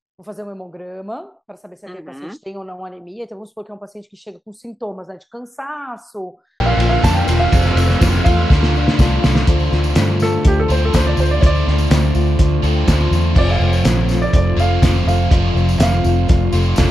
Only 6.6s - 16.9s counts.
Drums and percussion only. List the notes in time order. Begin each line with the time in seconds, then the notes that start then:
6.80 ride, tambourine
7.04 kick, snare, ride, tambourine
7.28 ride, tambourine
7.52 kick, ride, tambourine
7.65 snare
7.77 ride, tambourine
7.90 snare
8.01 kick, snare, ride, tambourine
8.14 snare
8.26 kick, ride, tambourine
8.50 kick, snare, tambourine
8.63 snare
8.75 tambourine
8.88 snare
8.99 kick, snare, tambourine
9.24 snare, tambourine
9.35 snare
9.47 kick, closed hi-hat
9.59 tambourine
9.72 snare, tambourine
9.84 tambourine
9.95 snare, closed hi-hat, tambourine
10.20 snare, tambourine
10.45 kick, closed hi-hat, tambourine
10.70 tambourine
10.94 kick, snare, closed hi-hat, tambourine
11.05 tambourine
11.17 tambourine
11.43 kick, closed hi-hat
11.55 tambourine
11.68 snare
11.78 tambourine
11.91 snare, closed hi-hat, tambourine
12.15 tambourine
12.27 tambourine
12.39 kick, closed hi-hat, tambourine
12.64 tambourine
12.88 kick, snare, closed hi-hat, tambourine
13.00 tambourine
13.13 tambourine
13.36 kick, crash
13.49 tambourine
13.61 tambourine
13.73 tambourine
13.85 snare, closed hi-hat, tambourine
14.09 snare, tambourine
14.22 tambourine
14.33 kick, closed hi-hat, tambourine
14.59 tambourine
14.82 kick, snare, closed hi-hat, tambourine
14.97 tambourine
15.08 tambourine
15.31 kick, closed hi-hat, tambourine
15.57 tambourine
15.69 tambourine
15.80 snare, closed hi-hat, tambourine
15.94 tambourine
16.04 tambourine
16.28 kick, closed hi-hat, tambourine
16.52 tambourine
16.65 tambourine
16.76 kick, snare, closed hi-hat, tambourine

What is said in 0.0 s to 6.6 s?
vou fazer um hemograma para saber se aquele uhum. paciente tem ou não anemia. Então, vamos supor que é um paciente que chega com sintomas né, de cansaço,